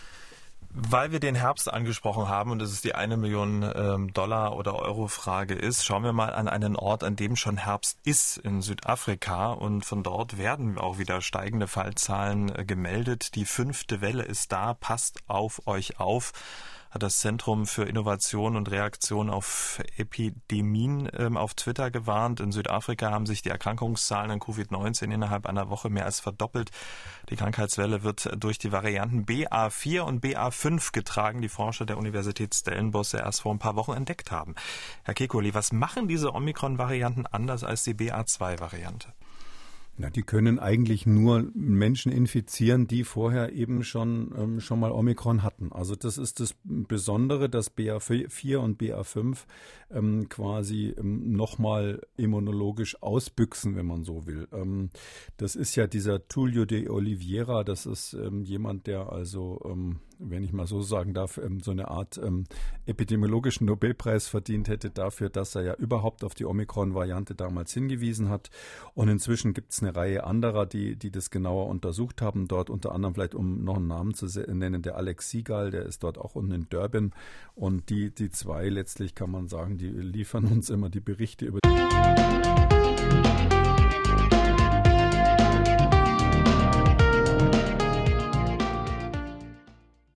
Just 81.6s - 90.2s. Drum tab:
HH |xxxxxxxxxxxxxxxx|xxxxxxxxxxxxxxxx|xxxxxxxxxxxxxxxx|xxxxxxxxxxxxxxxx|
SD |----o-------o---|----o-o-----o---|----o-------o---|----o-o-----o---|
T2 |-----------o----|---------------o|-----------o----|--o------------o|
BD |o------oo-------|o-----o-o-------|o------oo-------|o-----o-o-------|